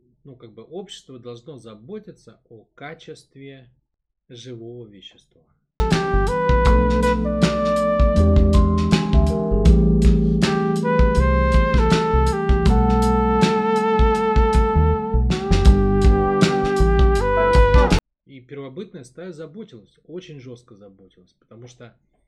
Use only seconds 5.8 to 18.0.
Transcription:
Already playing: E3 G3 B3 D4 G4 A4
5.91 G4, finger snap, muted fingered electric bass stroke, snare, closed hi-hat
6.13 G1
6.27 B4, closed hi-hat
6.49 A1, kick
6.64 B1 F3 A3 B3, kick, closed hi-hat
6.69 C4 A4
6.75 D4
6.89 snare
7.03 B4, snare, closed hi-hat
7.26 D5
7.42 finger snap, snare, closed hi-hat
7.64 snare
7.76 closed hi-hat
8.00 kick
8.14 E2 E3 G#3 C4, closed hi-hat
8.19 D4 G4
8.36 kick
8.53 C6, kick, closed hi-hat
8.77 snare
8.91 G#5, finger snap, muted fingered electric bass stroke, snare, closed hi-hat
9.13 D2 G4 E5, kick
9.27 A#4, closed hi-hat
9.51 G1 G#4
9.64 A1 E3 G3 A3, kick, closed hi-hat
9.69 C4 G4
10.02 kick, snare, closed hi-hat
10.42 G4, finger snap, snare, closed hi-hat
10.76 closed hi-hat
10.83 B4
10.99 kick
11.15 C2, closed hi-hat
11.20 C5
11.52 kick, closed hi-hat
11.74 A1, kick, snare
11.79 A4
11.90 finger snap, snare, closed hi-hat
12.13 C2
12.26 closed hi-hat
12.32 G4
12.49 A1, kick
12.64 B1 D#3 G3 A3, kick, closed hi-hat
12.69 B3 A4 F#5
12.89 snare
13.02 closed hi-hat
13.41 finger snap, snare, closed hi-hat
13.76 closed hi-hat
13.99 kick
14.15 closed hi-hat
14.36 kick
14.53 muted fingered electric bass stroke, kick, closed hi-hat
14.75 D#2
14.92 muted fingered electric bass stroke
15.13 B1
15.30 G4, snare
15.50 F#1, snare
15.63 G1 D3 G3 B3, kick, closed hi-hat
15.68 D4 G4
16.01 B3 D4 G4, kick, closed hi-hat
16.25 muted fingered electric bass stroke
16.41 finger snap, snare, closed hi-hat
16.63 muted fingered electric bass stroke, snare
16.76 A1, closed hi-hat
16.99 kick
17.15 G1, closed hi-hat
17.21 B4
17.37 A3 C4 E4
17.53 G1, kick, closed hi-hat
17.74 G3 B3 D4, kick, snare
17.87 F#1 G#4, closed hi-hat
17.92 A4, finger snap, snare

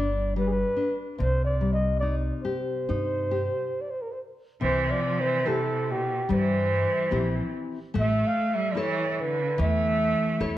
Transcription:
Already playing: G1 G3 D4 D5
0.36 G3 B4
0.46 G#4 B4
0.77 D4
1.18 C2 C3 C5
1.45 D5
1.61 G3
1.73 D#5
2.00 D#4 D5
2.43 G4 C5
2.89 G2 D#4
3.31 G4
3.81 D5
3.90 C5
4.02 A#4
4.12 C5
4.61 C2 C3 E3 C5
4.89 F3 D5
5.18 E3 C5
5.46 C3 E4 G4 A4 C5
5.90 B2 G4
6.29 G2 G3 C5
6.33 E3
7.11 A#1 C4 E4 G4
7.94 A1 A3
8.00 A3 E5
8.27 A3 F5
8.54 G3 E5
8.72 F3 E4 D5
8.77 E3 A4 C#5
9.11 E3 C#5
9.19 D3 B4
9.58 E2 E3 A3 E5
10.40 E2 E4 A4 C#5

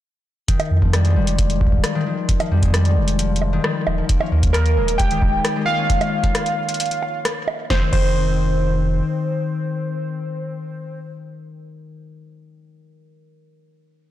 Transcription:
0.48 F1 D#3, kick, closed hi-hat
0.60 closed hi-hat, high bongo
0.71 F2
0.82 F3, kick
0.93 G3, cross-stick, closed hi-hat
1.05 G#3, closed hi-hat
1.16 F1 G3
1.27 closed hi-hat
1.39 kick, closed hi-hat
1.50 closed hi-hat
1.61 F3, kick
1.67 kick
1.72 kick
1.78 kick
1.84 cross-stick, closed hi-hat
1.95 D#3
2.06 D#3
2.29 F1, kick, closed hi-hat
2.40 F3, closed hi-hat, high bongo
2.51 F2 G3
2.63 G#3, kick, closed hi-hat
2.74 G3, cross-stick, closed hi-hat
2.85 closed hi-hat
2.96 F1
3.08 closed hi-hat
3.19 F3, closed hi-hat
3.36 closed hi-hat
3.42 high bongo
3.53 D#3
3.64 D#3, cross-stick
3.87 D#1, high bongo
3.98 F3
4.09 D#1 A#3, kick, closed hi-hat
4.21 C#4, high bongo
4.32 D#2 A#3
4.43 kick, closed hi-hat
4.53 A#4, cross-stick, closed hi-hat
4.66 closed hi-hat
4.77 D#1 G#3
4.88 closed hi-hat
4.98 G5, kick, closed hi-hat
5.11 D#3, closed hi-hat
5.22 D#3, kick
5.45 cross-stick, closed hi-hat
5.56 G#3
5.66 A#3 F5
5.78 C#4
5.90 kick, closed hi-hat
6.01 closed hi-hat, high bongo
6.24 kick, closed hi-hat
6.35 cross-stick, closed hi-hat
6.46 closed hi-hat
6.69 closed hi-hat
6.74 closed hi-hat
6.80 closed hi-hat
6.86 closed hi-hat
6.91 closed hi-hat
7.03 high bongo
7.25 cross-stick, closed hi-hat
7.48 high bongo
7.70 F1 D#3 C5, kick, snare
7.93 F1 D#3 C5, kick, crash

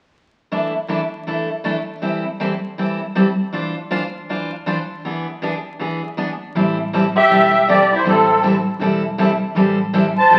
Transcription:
0.52 E3 A3 D4 E4 A4
0.88 E3 A3 D4 E4 A4
1.27 E3 A3 D4 E4 A4
1.64 E3 A3 D4 E4 A4
2.02 E3 G3 C4 E4 A4
2.40 E3 G3 C4 E4 A4
2.78 E3 G3 C4 E4 A4
3.15 E3 G3 C4 E4 A4
3.53 E3 D4 F4 C5
3.91 E3 D4 F4 C5
4.29 E3 D4 F4 C5
4.66 E3 D4 F4 C5
5.05 E3 B3 D4 G#4
5.42 E3 B3 D4 G#4
5.79 E3 B3 D4 G#4
6.17 E3 B3 D4 G#4
6.55 A1 E3 G3 C4 E4 A4
6.93 E3 G3 C4 E4 A4
7.16 G4 E5
7.29 E1 E3 G3 C4 E4 A4
7.68 E3 G3 C4 E4 G4 A4 D5
7.94 E4 C5
8.05 A1 E3 G3 C4 E4 A4
8.43 E3 G3 C4 E4 A4
8.79 E1 E3 G3 C4 E4 A4
9.18 E3 G3 C4 E4 A4
9.55 A1 E3 G3 C4 E4 A4
9.93 E3 G3 C4 E4 A4
10.18 C5 A5
10.31 E1 E3 G3 C4 E4 A4

